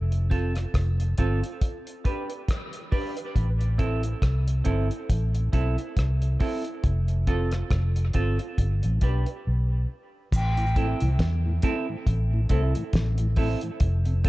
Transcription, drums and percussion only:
0.12 closed hi-hat
0.31 kick, closed hi-hat
0.55 cross-stick, closed hi-hat
0.74 kick, cross-stick, closed hi-hat
1.00 closed hi-hat
1.18 kick, closed hi-hat
1.44 closed hi-hat
1.62 kick, closed hi-hat
1.87 closed hi-hat
2.05 kick, closed hi-hat
2.30 closed hi-hat
2.48 kick, cross-stick, closed hi-hat
2.73 closed hi-hat
2.92 kick, open hi-hat
3.17 closed hi-hat
3.36 kick, closed hi-hat
3.61 closed hi-hat
3.79 kick, closed hi-hat
4.03 closed hi-hat
4.22 kick, cross-stick, closed hi-hat
4.48 closed hi-hat
4.65 kick, closed hi-hat
4.91 closed hi-hat
5.09 kick, closed hi-hat
5.35 closed hi-hat
5.53 kick, closed hi-hat
5.78 closed hi-hat
5.97 kick, cross-stick, closed hi-hat
6.22 closed hi-hat
6.40 kick, open hi-hat
6.64 closed hi-hat
6.84 kick, closed hi-hat
7.08 closed hi-hat
7.27 kick, closed hi-hat
7.51 cross-stick, closed hi-hat
7.71 kick, cross-stick, closed hi-hat
7.96 closed hi-hat
8.13 kick, closed hi-hat
8.39 closed hi-hat
8.58 kick, closed hi-hat
8.83 closed hi-hat
9.01 kick, closed hi-hat
9.26 closed hi-hat
10.32 kick, crash, cabasa
10.57 closed hi-hat
10.76 kick, closed hi-hat
11.00 closed hi-hat
11.19 kick, snare, closed hi-hat
11.62 kick, closed hi-hat
12.07 kick, closed hi-hat
12.49 kick, closed hi-hat
12.75 closed hi-hat
12.93 kick, snare, closed hi-hat
13.18 closed hi-hat
13.36 kick, open hi-hat
13.61 closed hi-hat
13.80 kick, closed hi-hat
14.05 closed hi-hat
14.25 kick, closed hi-hat

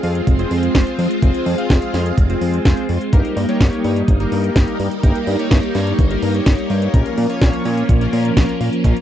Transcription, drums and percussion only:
0.03 open hi-hat
0.15 closed hi-hat
0.27 kick, closed hi-hat
0.39 closed hi-hat
0.51 open hi-hat
0.63 closed hi-hat
0.75 kick, snare, closed hi-hat
0.87 closed hi-hat
0.99 open hi-hat
1.11 closed hi-hat
1.22 kick, closed hi-hat
1.34 closed hi-hat
1.46 open hi-hat
1.58 closed hi-hat
1.70 kick, snare, closed hi-hat
1.82 closed hi-hat
1.94 snare, open hi-hat
2.06 closed hi-hat
2.18 kick, closed hi-hat
2.30 closed hi-hat
2.41 open hi-hat
2.54 closed hi-hat
2.65 kick, snare, closed hi-hat
2.77 closed hi-hat
2.89 open hi-hat
3.01 closed hi-hat
3.13 kick, closed hi-hat
3.25 closed hi-hat
3.37 open hi-hat
3.49 closed hi-hat
3.60 kick, snare, closed hi-hat
3.73 closed hi-hat
3.84 open hi-hat
3.96 closed hi-hat
4.08 kick, closed hi-hat
4.20 closed hi-hat
4.32 open hi-hat
4.44 closed hi-hat
4.56 kick, snare, closed hi-hat
4.68 closed hi-hat
4.80 open hi-hat
4.91 closed hi-hat
5.03 kick, closed hi-hat
5.15 closed hi-hat
5.27 open hi-hat
5.39 closed hi-hat
5.51 kick, snare, closed hi-hat
5.63 closed hi-hat
5.75 snare, open hi-hat
5.87 closed hi-hat
5.99 kick, closed hi-hat
6.11 closed hi-hat
6.22 open hi-hat
6.34 closed hi-hat
6.46 kick, snare, closed hi-hat
6.58 closed hi-hat
6.70 open hi-hat
6.82 closed hi-hat
6.94 kick, closed hi-hat
7.06 closed hi-hat
7.18 open hi-hat
7.30 closed hi-hat
7.42 kick, snare, closed hi-hat
7.53 closed hi-hat
7.65 open hi-hat
7.77 closed hi-hat
7.89 kick, closed hi-hat
8.01 closed hi-hat
8.13 open hi-hat
8.25 closed hi-hat
8.37 kick, snare, closed hi-hat
8.49 closed hi-hat
8.61 open hi-hat
8.73 closed hi-hat
8.84 kick, closed hi-hat
8.96 closed hi-hat

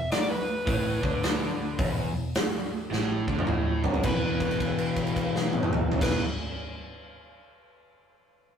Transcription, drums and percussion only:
0.11 snare, open hi-hat
0.67 kick, open hi-hat
1.03 kick
1.23 snare, open hi-hat
1.79 kick, open hi-hat
2.35 snare, open hi-hat
2.93 snare
3.28 kick
3.39 mid tom
3.47 mid tom
3.84 floor tom
3.94 floor tom
4.03 kick, crash
4.40 kick, crash
4.51 crash
4.60 kick, crash
4.79 crash
4.96 kick, crash
5.07 crash
5.16 kick, crash
5.36 snare
5.53 high tom
5.63 mid tom
5.73 mid tom
5.92 floor tom
6.01 kick, snare, crash

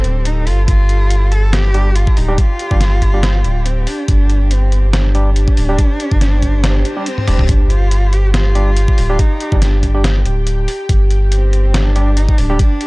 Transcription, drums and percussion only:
0.04 closed hi-hat
0.25 closed hi-hat
0.47 open hi-hat
0.68 kick, closed hi-hat
0.89 closed hi-hat
1.10 closed hi-hat
1.32 closed hi-hat
1.53 snare, closed hi-hat
1.74 closed hi-hat
1.96 closed hi-hat
2.07 kick
2.17 open hi-hat
2.38 kick, closed hi-hat
2.59 closed hi-hat
2.71 kick
2.81 snare, closed hi-hat
3.02 kick, closed hi-hat
3.23 snare, closed hi-hat
3.44 closed hi-hat
3.66 closed hi-hat
3.87 open hi-hat
4.08 kick, closed hi-hat
4.30 closed hi-hat
4.51 closed hi-hat
4.72 closed hi-hat
4.93 snare, closed hi-hat
5.15 closed hi-hat
5.36 closed hi-hat
5.48 kick
5.57 open hi-hat
5.79 kick, closed hi-hat
6.00 closed hi-hat
6.12 kick
6.21 snare, closed hi-hat
6.42 kick, closed hi-hat
6.64 snare, closed hi-hat
6.85 closed hi-hat
7.06 closed hi-hat
7.18 high tom
7.28 open hi-hat, mid tom
7.39 mid tom
7.49 kick, closed hi-hat
7.70 closed hi-hat
7.91 closed hi-hat
8.13 closed hi-hat
8.34 snare, closed hi-hat
8.55 closed hi-hat
8.77 closed hi-hat
8.88 kick
8.98 open hi-hat
9.19 kick, closed hi-hat
9.40 closed hi-hat
9.52 kick
9.62 snare, closed hi-hat
9.83 kick, closed hi-hat
10.04 snare, closed hi-hat
10.26 closed hi-hat
10.47 closed hi-hat
10.68 open hi-hat
10.89 kick, closed hi-hat
11.11 closed hi-hat
11.32 closed hi-hat
11.53 closed hi-hat
11.74 snare, closed hi-hat
11.96 closed hi-hat
12.17 closed hi-hat
12.29 kick
12.38 open hi-hat
12.59 kick, closed hi-hat
12.81 closed hi-hat

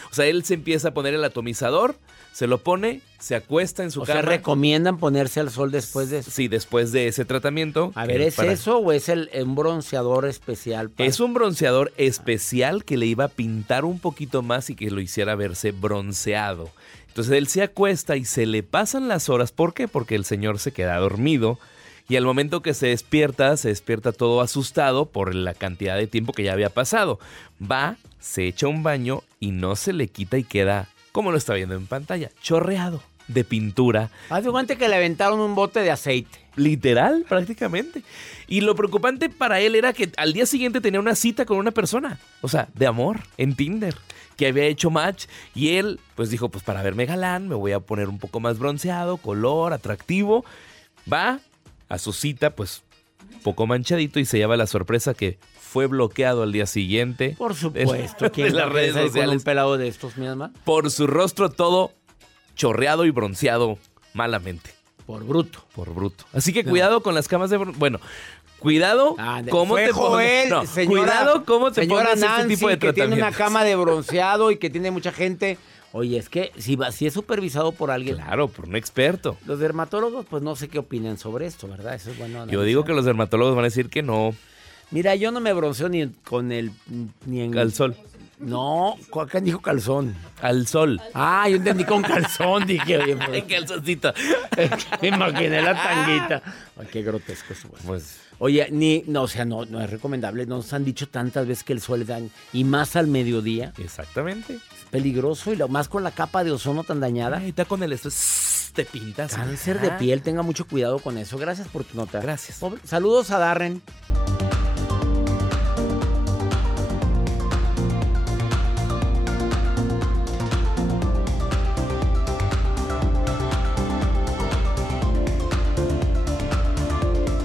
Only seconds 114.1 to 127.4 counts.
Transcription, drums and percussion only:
114.15 snare, closed hi-hat
114.27 closed hi-hat, open hi-hat
114.40 finger snap, closed hi-hat
114.52 kick, snare, clap, closed hi-hat
114.65 closed hi-hat
114.77 closed hi-hat, open hi-hat
114.90 closed hi-hat
115.02 kick, closed hi-hat
115.15 closed hi-hat
115.27 finger snap, open hi-hat
115.40 closed hi-hat
115.52 kick, snare, clap, closed hi-hat
115.65 snare, closed hi-hat
115.77 snare, closed hi-hat, open hi-hat
115.90 closed hi-hat
116.02 kick, clap, closed hi-hat
116.15 closed hi-hat
116.27 closed hi-hat, open hi-hat
116.40 closed hi-hat
116.52 kick, snare, clap, closed hi-hat
116.65 closed hi-hat
116.77 closed hi-hat, open hi-hat
116.90 snare, closed hi-hat
117.02 kick, closed hi-hat
117.15 closed hi-hat
117.27 finger snap, kick, snare, closed hi-hat, open hi-hat
117.40 closed hi-hat
117.52 kick, snare, clap, closed hi-hat
117.65 snare, closed hi-hat
117.77 closed hi-hat, open hi-hat
117.90 snare, closed hi-hat
118.02 kick, closed hi-hat
118.15 snare, closed hi-hat
118.27 closed hi-hat, open hi-hat
118.40 finger snap, closed hi-hat
118.52 kick, snare, clap, closed hi-hat
118.65 closed hi-hat
118.77 closed hi-hat, open hi-hat
118.90 closed hi-hat
119.02 kick, closed hi-hat
119.15 closed hi-hat
119.27 finger snap, open hi-hat
119.40 closed hi-hat
119.52 kick, snare, clap, closed hi-hat
119.65 snare, closed hi-hat
119.77 snare, closed hi-hat, open hi-hat
119.90 closed hi-hat
120.02 kick, clap, closed hi-hat
120.15 closed hi-hat
120.27 snare, closed hi-hat, open hi-hat
120.33 snare, closed hi-hat
120.40 snare, closed hi-hat
120.46 snare, closed hi-hat
120.52 kick, snare, clap, closed hi-hat
120.65 closed hi-hat
120.77 closed hi-hat, open hi-hat
120.90 snare, closed hi-hat
121.02 kick, closed hi-hat
121.15 closed hi-hat
121.27 finger snap, kick, snare, closed hi-hat, open hi-hat, ride
121.40 closed hi-hat
121.52 kick, snare, clap, closed hi-hat
121.65 snare, closed hi-hat
121.77 closed hi-hat, open hi-hat, ride
121.90 snare, closed hi-hat
122.02 kick, closed hi-hat
122.15 snare, closed hi-hat
122.27 closed hi-hat, open hi-hat, ride
122.40 finger snap, closed hi-hat
122.52 kick, snare, clap, closed hi-hat
122.65 closed hi-hat
122.77 closed hi-hat, open hi-hat, ride
122.90 closed hi-hat
123.02 kick, closed hi-hat
123.15 closed hi-hat
123.27 finger snap, open hi-hat, ride
123.40 closed hi-hat
123.52 kick, snare, clap, closed hi-hat
123.65 snare, closed hi-hat
123.77 snare, closed hi-hat, open hi-hat, ride
123.90 closed hi-hat
124.02 kick, clap, closed hi-hat
124.15 closed hi-hat
124.27 closed hi-hat, open hi-hat, ride
124.40 closed hi-hat
124.52 kick, snare, clap, closed hi-hat
124.65 closed hi-hat
124.77 closed hi-hat, open hi-hat, ride
124.90 snare, closed hi-hat
125.02 kick, closed hi-hat
125.15 closed hi-hat
125.27 finger snap, kick, snare, closed hi-hat, open hi-hat, ride
125.40 closed hi-hat
125.52 kick, snare, clap, closed hi-hat
125.65 snare, closed hi-hat
125.77 closed hi-hat, open hi-hat, ride
125.90 snare, closed hi-hat
126.02 kick, closed hi-hat
126.15 snare, closed hi-hat
126.27 closed hi-hat, open hi-hat, ride
126.40 finger snap, closed hi-hat
126.52 kick, snare, clap, closed hi-hat
126.65 closed hi-hat
126.77 snare, closed hi-hat, open hi-hat, ride
126.90 closed hi-hat
127.02 kick, closed hi-hat
127.15 snare, closed hi-hat
127.27 finger snap, kick, open hi-hat, ride
127.40 closed hi-hat

